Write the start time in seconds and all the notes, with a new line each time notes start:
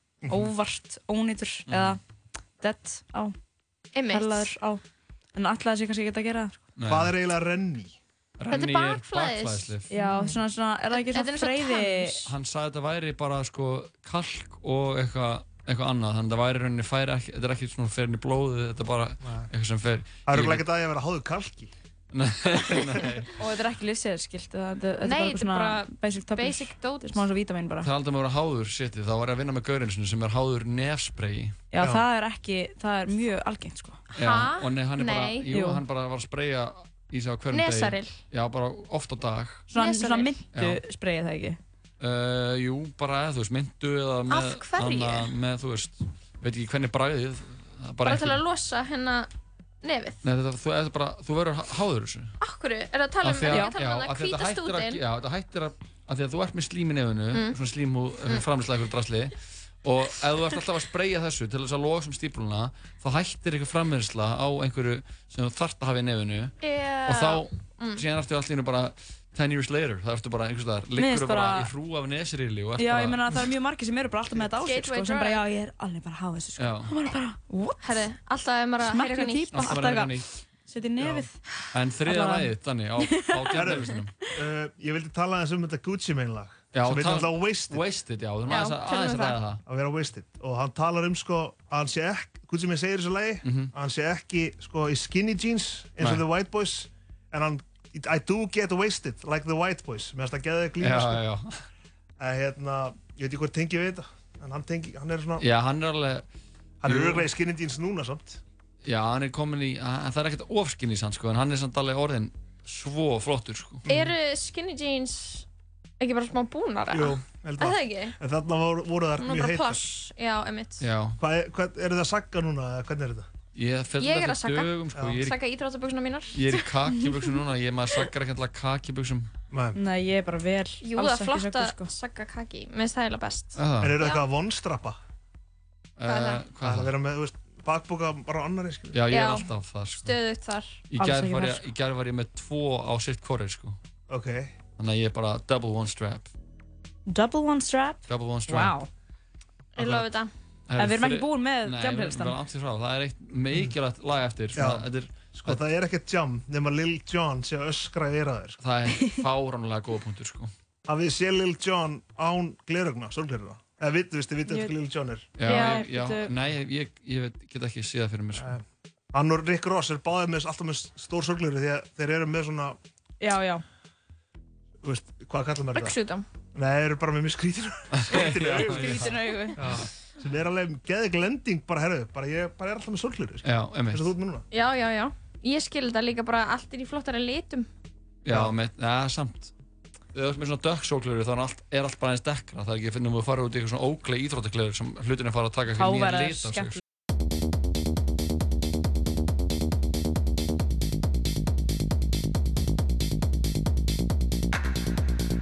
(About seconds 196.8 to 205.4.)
197.09 kick, closed hi-hat
197.20 D#2, closed hi-hat
197.31 D#2, open hi-hat
197.42 D#2, closed hi-hat
197.53 kick, closed hi-hat
197.64 F2, closed hi-hat
197.75 D#2, open hi-hat
197.86 D#2, closed hi-hat
197.97 kick, closed hi-hat
198.08 D#2, closed hi-hat
198.19 D#2, open hi-hat
198.30 D#2, closed hi-hat
198.41 kick, closed hi-hat
198.52 D#2, closed hi-hat
198.62 D#2, open hi-hat
198.73 D#2, closed hi-hat
198.84 kick, closed hi-hat
198.95 D#2, closed hi-hat
199.06 D#2, kick, open hi-hat
199.17 D#2, closed hi-hat
199.28 kick, closed hi-hat
199.39 F2, closed hi-hat
199.50 D#2, open hi-hat
199.61 D#2, closed hi-hat
199.72 kick, closed hi-hat
199.83 D#2, closed hi-hat
199.94 D#2, open hi-hat
200.05 D#2, closed hi-hat
200.16 kick, closed hi-hat
200.27 D#2, closed hi-hat
200.38 D#2, open hi-hat
200.49 D#2, closed hi-hat
200.60 kick, closed hi-hat
200.71 G#1, closed hi-hat
200.81 G#1, open hi-hat
200.92 G#1, closed hi-hat
201.03 kick, closed hi-hat
201.14 A#1, closed hi-hat
201.25 G#1, open hi-hat
201.36 G#1, closed hi-hat
201.47 kick, closed hi-hat
201.58 G#1, closed hi-hat
201.69 G#1, open hi-hat
201.80 G#1, closed hi-hat
201.91 kick, closed hi-hat
202.02 G#1, closed hi-hat
202.13 G#1, open hi-hat
202.24 G#1, closed hi-hat
202.35 kick, closed hi-hat
202.46 G#1, closed hi-hat
202.57 G#1, kick, open hi-hat
202.68 G#1, closed hi-hat
202.79 kick, closed hi-hat
202.89 A#1, closed hi-hat
203.00 G#1, open hi-hat
203.11 G#1, closed hi-hat
203.22 kick, closed hi-hat
203.33 G#1, closed hi-hat
203.44 G#1, open hi-hat
203.55 G#1, closed hi-hat
203.66 kick, closed hi-hat
203.77 G#1, closed hi-hat
203.88 G#1, open hi-hat
203.99 A#1, closed hi-hat
204.10 kick, closed hi-hat
204.21 A#1, closed hi-hat
204.32 A#1, open hi-hat
204.43 A#1, closed hi-hat
204.54 kick, clap, closed hi-hat
204.65 C2, clap, closed hi-hat
204.76 A#1, open hi-hat
204.87 A#1, closed hi-hat
204.98 kick, closed hi-hat
205.08 A#1, closed hi-hat
205.19 A#1, open hi-hat
205.30 A#1, closed hi-hat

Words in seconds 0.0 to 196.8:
Mhm. óvart, ónýtur eða dead á, hellaður á, en alltaf þessi kannski geta að gera það. sko. Nei. Hvað er eiginlega renni? Renni Þetta er bakflæðis. bakflæðislif. Já, svona, svona, er það ekki svona og freyði? Hann sagði að þetta væri bara sko kalk og eitthvað eitthvað annað, þannig að það væri í rauninni færi ekki, þetta er ekki svona í blóðið, þetta er bara eitthvað sem fer Það er ekki að ég að vera háður kalki. Og þetta er ekki lyfseðskilt, þetta er Nei, bara er svona bara basic er smá eins og vítamin bara. Það er aldrei að vera háður sétti, þá var ég að vinna með gaurinsinu sem er háður nefsprayi. Já, það er ekki, það er mjög algengt sko. Já, og nei, hann er bara, Nei. jú, Jú. hann bara var að spraya í sig á hverjum Nesaril. degi. Já, bara oft á dag. Svona, Nesaril. svona myndu spreyið það ekki. Uh, jú, bara, þú veist, myndu eða með, Af hverju? annað- með, þú veist, veit ekki hvernig bragðið, það er Bara, ekki- til að losa hérna nefið. Nei, þetta, þú, þetta bara, þú verður há- háður þessu. Akkur, er það að tala um, er það að tala um það hættir að- stúdin? Já, þetta hættir að, að því að þú ert með slím í nefinu, Mm. svona slímhúð, mm. framlýslega eitthvað drasli, og ef þú ert alltaf að spreyja þessu til þess að losa um stípluna, þá hættir eitthvað framlýsla á einhverju sem þú þarft að hafa í nefinu, Já. og þá, Mm. síðan ertu allir bara 10 years later, það ertu bara einhvers finnst liggur bara, bara- í hrú af nesrili og ert Já, bara, ég meina það er mjög margir sem eru bara alltaf með þetta á sig sko, sem bara, já, ég er alveg bara að hafa þessu sko. Já. Og maður er bara, what? Herri, alltaf er maður að heyra eitthvað nýtt. Alltaf verður eitthvað eitthvað, setja í nefið. en þriða lagið, þannig, á, á gæðarlistinum. Uh, ég vildi tala aðeins um þetta Gucci Mane lag. Já, sem heitir alltaf Wasted. Wasted, já, þú erum Já, aðeins að, um að ræða það. Að vera Wasted. Og hann talar um sko, að hann sé ekki, Gucci Mane segir í þessu lagi, Mhm. að hann sé ekki sko í skinny jeans eins og the white boys, en hann, I do get wasted like the white boys. Mér finnst það geðið glíma sko. En hérna, ég veit ekki hvort tengi við þetta, en hann tengi, hann er svona, Já, hann er alveg hann er örglega í skinny jeans núna samt. Já, hann er komin í, en það er ekkert ofskinn í sann sko, en hann er samt alveg orðin svo flottur sko. Eru skinny jeans ekki bara smá búnara? Jú, held Er að. það ekki? En þarna voru, voru þar Nú mjög heitar. já, emitt. Hvað, er- hvað, eru það að sagga núna, eða hvernig er þetta? Ég, Ég er að sagga, dögum, sko, ég, er, sagga íþróttabuxuna mínar. ég er í kakibuxum núna, ég maður saggar ekki alltaf kakibuxum. Nei. Nei, ég er bara vel, Jú, það er flott að sko. sagga kaki, mér finnst það eiginlega best. Ah. En eru Já. eitthvað að vonstrappa? Hvað er það? Hvað að vera með, þú veist, bakbóka bara á annari, skilur. Já, ég er alltaf það sko. Stöðugt þar. Í gær var, ég- í gær var ég með tvo á sitt korri sko. Ok. Þannig að ég er bara double one strap Double one strap Double one strap Wow Ég lofi þetta. Það En við erum ekki búin með við frá Það er eitt mikilvægt lag eftir svona, er, Sko, það er ekkert jam nema Lil Jon sé að öskra í eiraðir. Sko. Það er fáránlega góða punktur sko. Hafið þið sé Lil Jon án glerugna, sólglerugna? Eða vitið, veist, þið vitið Ég- eftir Lil Jon er? Já, Já, ég, já, nei, ég, ég veit, get ekki séð það fyrir mér sko. Hann og Rick Ross er báðið með alltaf með stór sólgleru því að þeir eru með svona, Já, já þú veist, hvað kallar maður þetta? Buxutam. Nei, þeir eru bara með mjög. Skrítin augu. Sem er alveg geðið glending bara, herru, bara ég bara er alltaf með einmitt þess að þú ert með núna Já, já, já. Ég skil þetta líka bara allt er í flottara litum. Já, með, ja, samt Ef þú ert með svona dökksóklur þá er allt, er allt bara eins dekkra Það er ekki að finna um að fara út í eitthvað svona óglega íþróttaklur sem hlutinni fara að taka eitthvað nýja lit sko.